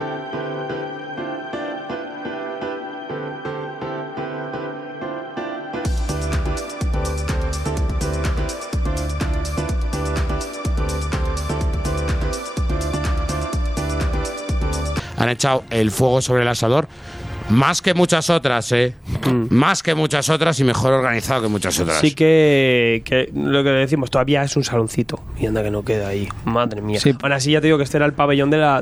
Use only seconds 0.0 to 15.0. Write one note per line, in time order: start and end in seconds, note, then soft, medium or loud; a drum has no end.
0.00 0.14 D3 medium
0.00 0.14 C4 medium
0.00 0.14 E4 medium
0.00 0.14 G4 medium
0.00 0.14 A4 loud
0.00 5.86 G5 medium
0.00 5.86 G6 medium
0.33 0.59 D3 medium
0.33 0.59 C4 medium
0.33 0.59 E4 medium
0.33 0.59 G4 medium
0.33 0.59 B4 medium
0.69 0.80 D3 medium
0.69 0.80 C4 medium
0.69 0.80 E4 medium
0.69 0.80 G4 medium
0.69 0.80 B4 loud
1.17 1.34 D4 medium
1.17 1.34 E4 medium
1.17 1.34 F4 medium
1.17 1.34 C5 medium
1.53 1.70 D4 medium
1.53 1.70 E4 medium
1.53 1.70 F4 medium
1.53 1.70 D5 loud
1.89 2.00 D4 medium
1.89 2.00 E4 medium
1.89 2.00 F4 medium
1.89 2.00 B4 loud
2.25 2.51 D4 medium
2.25 2.51 E4 medium
2.25 2.51 G4 medium
2.25 2.51 B4 medium
2.61 2.72 D4 medium
2.61 2.72 E4 medium
2.61 2.72 G4 medium
2.61 2.72 B4 loud
3.09 3.26 D3 medium
3.09 3.26 C4 medium
3.09 3.26 G4 medium
3.09 3.26 A4 medium
3.09 3.26 B4 medium
3.45 3.62 D3 medium
3.45 3.62 C4 medium
3.45 3.62 G4 medium
3.45 3.62 A4 medium
3.45 3.62 C5 loud
3.81 3.98 D3 medium
3.81 3.98 C4 medium
3.81 3.98 E4 medium
3.81 3.98 G4 medium
3.81 3.98 A4 loud
4.17 4.43 D3 medium
4.17 4.43 C4 medium
4.17 4.43 E4 medium
4.17 4.43 G4 medium
4.17 4.43 B4 medium
4.53 4.64 D3 medium
4.53 4.64 C4 medium
4.53 4.64 E4 medium
4.53 4.64 G4 medium
4.53 4.64 B4 loud
5.01 5.18 D4 medium
5.01 5.18 E4 medium
5.01 5.18 F4 medium
5.01 5.18 C5 medium
5.37 5.54 D4 medium
5.37 5.54 E4 medium
5.37 5.54 F4 medium
5.37 5.54 D5 loud
5.73 5.84 D4 medium
5.73 5.84 E4 medium
5.73 5.83 F4 medium
5.73 5.83 B4 loud
5.85 15.00 D5 medium
5.85 15.00 D6 medium
5.85 kick loud
5.85 closed hi-hat loud
5.85 crash loud
5.85 shaker soft
5.97 closed hi-hat soft
6.09 6.43 D2 loud
6.09 6.35 D4 medium
6.09 6.35 E4 medium
6.09 6.35 G4 medium
6.09 6.35 B4 loud
6.09 open hi-hat loud
6.09 shaker medium
6.21 closed hi-hat soft
6.21 shaker soft
6.33 kick loud
6.33 clap loud
6.33 closed hi-hat loud
6.33 shaker soft
6.45 6.53 D2 medium
6.45 6.56 D4 medium
6.45 6.56 E4 medium
6.45 6.56 G4 medium
6.45 6.56 B4 loud
6.45 closed hi-hat soft
6.57 open hi-hat loud
6.57 shaker medium
6.70 closed hi-hat soft
6.70 shaker soft
6.81 kick loud
6.81 closed hi-hat medium
6.81 shaker soft
6.93 7.27 D2 loud
6.93 7.10 C4 medium
6.93 7.10 G4 medium
6.93 7.10 A4 medium
6.93 7.10 B4 medium
6.93 closed hi-hat soft
7.05 open hi-hat loud
7.05 shaker medium
7.18 closed hi-hat soft
7.18 shaker soft
7.29 7.63 D2 loud
7.29 7.46 C4 medium
7.29 7.46 G4 medium
7.29 7.46 A4 medium
7.29 7.46 C5 loud
7.29 kick loud
7.29 clap loud
7.29 closed hi-hat loud
7.29 shaker soft
7.42 closed hi-hat soft
7.53 open hi-hat loud
7.53 shaker medium
7.65 7.99 D2 loud
7.65 7.82 C4 loud
7.65 7.82 E4 medium
7.65 7.82 G4 medium
7.65 7.82 A4 loud
7.65 closed hi-hat soft
7.65 shaker soft
7.77 kick loud
7.77 closed hi-hat medium
7.77 shaker soft
7.89 kick medium
7.89 closed hi-hat soft
8.01 8.35 D2 loud
8.01 8.27 C4 medium
8.01 8.27 E4 medium
8.01 8.27 G4 medium
8.01 8.27 B4 loud
8.01 open hi-hat loud
8.01 shaker medium
8.13 closed hi-hat soft
8.13 shaker soft
8.25 kick loud
8.25 clap loud
8.25 closed hi-hat medium
8.25 shaker soft
8.37 8.45 D2 medium
8.37 8.48 C4 loud
8.37 8.48 E4 medium
8.37 8.48 G4 medium
8.37 8.48 B4 loud
8.37 clap soft
8.37 closed hi-hat soft
8.49 open hi-hat loud
8.49 shaker medium
8.61 closed hi-hat soft
8.61 shaker soft
8.73 kick loud
8.73 closed hi-hat loud
8.73 shaker soft
8.85 9.19 D2 loud
8.85 9.02 D4 medium
8.85 9.02 E4 medium
8.85 9.02 F4 medium
8.85 9.02 C5 medium
8.85 closed hi-hat soft
8.97 open hi-hat loud
8.97 shaker medium
9.10 closed hi-hat soft
9.10 shaker soft
9.21 9.55 D2 loud
9.21 9.38 D4 medium
9.21 9.38 E4 medium
9.21 9.38 F4 medium
9.21 9.38 D5 loud
9.21 kick loud
9.21 clap loud
9.21 closed hi-hat medium
9.21 shaker soft
9.34 closed hi-hat soft
9.45 open hi-hat loud
9.45 shaker medium
9.57 9.65 D2 loud
9.57 9.68 D4 medium
9.57 9.68 E4 medium
9.57 9.68 F4 medium
9.57 9.68 B4 loud
9.57 closed hi-hat soft
9.57 shaker soft
9.69 kick loud
9.69 closed hi-hat medium
9.69 shaker soft
9.81 closed hi-hat soft
9.93 10.27 D2 loud
9.93 10.19 D4 medium
9.93 10.19 E4 medium
9.93 10.19 G4 medium
9.93 10.19 B4 loud
9.93 open hi-hat loud
9.93 shaker medium
10.05 closed hi-hat soft
10.05 shaker soft
10.17 kick loud
10.17 clap loud
10.17 closed hi-hat medium
10.17 shaker soft
10.29 10.37 D2 loud
10.29 10.40 D4 loud
10.29 10.40 E4 medium
10.29 10.40 G4 medium
10.29 10.40 B4 loud
10.29 closed hi-hat soft
10.41 open hi-hat loud
10.41 shaker medium
10.53 closed hi-hat soft
10.53 shaker soft
10.65 kick loud
10.65 closed hi-hat medium
10.65 shaker soft
10.77 11.11 D2 loud
10.77 10.94 C4 medium
10.77 10.94 G4 medium
10.77 10.94 A4 medium
10.77 10.94 B4 medium
10.77 closed hi-hat soft
10.89 open hi-hat loud
10.89 shaker medium
11.02 closed hi-hat soft
11.02 shaker soft
11.13 11.47 D2 loud
11.13 11.30 C4 medium
11.13 11.30 G4 medium
11.13 11.30 A4 medium
11.13 11.30 C5 loud
11.13 kick loud
11.13 clap loud
11.13 closed hi-hat medium
11.13 shaker soft
11.25 closed hi-hat soft
11.37 open hi-hat loud
11.37 shaker medium
11.49 11.83 D2 loud
11.49 11.66 C4 medium
11.49 11.66 E4 medium
11.49 11.66 G4 medium
11.49 11.66 A4 loud
11.49 closed hi-hat soft
11.49 shaker soft
11.61 kick loud
11.61 closed hi-hat medium
11.61 shaker soft
11.73 kick medium
11.73 closed hi-hat soft
11.85 12.19 D2 loud
11.85 12.11 C4 medium
11.85 12.11 E4 medium
11.85 12.11 G4 medium
11.85 12.11 B4 loud
11.85 open hi-hat loud
11.85 shaker medium
11.97 closed hi-hat soft
11.97 shaker soft
12.09 kick loud
12.09 clap loud
12.09 closed hi-hat medium
12.09 shaker soft
12.21 12.29 D2 loud
12.21 12.31 C4 medium
12.21 12.31 E4 medium
12.21 12.31 G4 medium
12.21 12.31 B4 loud
12.21 clap soft
12.21 closed hi-hat soft
12.33 open hi-hat loud
12.33 shaker medium
12.45 closed hi-hat soft
12.45 shaker soft
12.57 kick loud
12.57 closed hi-hat medium
12.57 shaker soft
12.69 12.91 D2 loud
12.69 12.86 D4 medium
12.69 12.86 E4 medium
12.69 12.86 F4 medium
12.69 12.86 C5 medium
12.69 closed hi-hat soft
12.81 open hi-hat loud
12.81 shaker medium
12.93 13.27 D2 loud
12.93 13.20 D4 loud
12.93 13.20 E4 medium
12.93 13.20 F4 medium
12.93 13.20 D5 loud
12.93 closed hi-hat soft
12.93 shaker soft
13.05 kick loud
13.05 clap loud
13.05 closed hi-hat medium
13.05 shaker soft
13.17 closed hi-hat soft
13.29 13.43 D2 medium
13.29 13.46 D4 medium
13.29 13.46 E4 medium
13.29 13.46 F4 medium
13.29 13.46 C5 loud
13.29 open hi-hat loud
13.29 shaker medium
13.41 closed hi-hat soft
13.41 shaker soft
13.53 kick loud
13.53 closed hi-hat medium
13.53 shaker soft
13.66 closed hi-hat soft
13.77 14.11 D2 loud
13.77 14.03 D4 medium
13.77 14.03 E4 medium
13.77 14.03 G4 medium
13.77 14.03 B4 loud
13.77 open hi-hat loud
13.77 shaker medium
13.90 closed hi-hat soft
13.90 shaker soft
14.01 kick loud
14.01 clap loud
14.01 closed hi-hat medium
14.01 shaker soft
14.13 14.21 D2 loud
14.13 14.24 D4 loud
14.13 14.24 E4 medium
14.13 14.24 G4 medium
14.13 14.24 B4 loud
14.13 closed hi-hat soft
14.25 open hi-hat loud
14.25 shaker medium
14.37 closed hi-hat soft
14.37 shaker soft
14.49 kick loud
14.49 closed hi-hat medium
14.49 shaker soft
14.61 14.95 D2 loud
14.61 14.78 C4 medium
14.61 14.78 G4 medium
14.61 14.78 A4 medium
14.61 14.78 B4 medium
14.61 closed hi-hat soft
14.73 open hi-hat loud
14.73 shaker medium
14.86 closed hi-hat soft
14.86 shaker soft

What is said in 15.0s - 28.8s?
han echado el fuego sobre el asador. Más que muchas otras, ¿eh? Más que muchas otras y mejor organizado que muchas otras. Mm. Sí que, que lo que decimos, todavía es un saloncito. Y anda que no queda ahí. Madre mía. Aún así ya te digo que este era el pabellón de la.